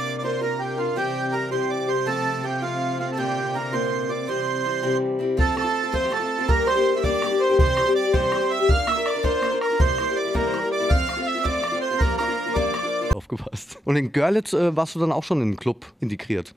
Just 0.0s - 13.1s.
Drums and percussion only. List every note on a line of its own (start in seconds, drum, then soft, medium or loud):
5.39 bodhran medium
5.57 bodhran medium
5.94 bodhran medium
6.12 bodhran soft
6.49 bodhran medium
6.68 bodhran medium
7.04 bodhran medium
7.22 bodhran medium
7.59 bodhran loud
7.77 bodhran medium
8.14 bodhran medium
8.32 bodhran medium
8.69 bodhran medium
8.87 bodhran medium
9.06 bodhran medium
9.24 bodhran medium
9.43 bodhran medium
9.61 bodhran medium
9.80 bodhran medium
9.98 bodhran medium
10.35 bodhran medium
10.54 bodhran medium
10.91 bodhran medium
11.09 bodhran medium
11.45 bodhran medium
11.64 bodhran medium
12.01 bodhran medium
12.19 bodhran medium
12.56 bodhran medium
12.74 bodhran medium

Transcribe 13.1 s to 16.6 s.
aufgepasst. Und in Görlitz äh, warst du dann auch schon in den Club integriert,